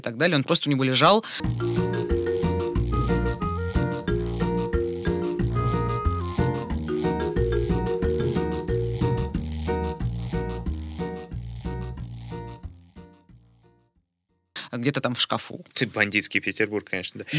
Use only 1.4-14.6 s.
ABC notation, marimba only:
X:1
M:4/4
L:1/8
Q:1/4=182
K:Ebm
V:1 name="Marimba"
z [=DF] [DG] [FA] [FB] [GB]2 [DF]- | [=DF]4- [DF] z3 | [FA]2 [FB]2 [FB]2 [FA] [=DF]- | [=DF]4- [DF] z3 |
z [EG]2 [FA] [GB] [FA]2 [GB] | [GB] [FA] [EG]2 [GB]3 z | z8 | z8 |
z8 | z8 |]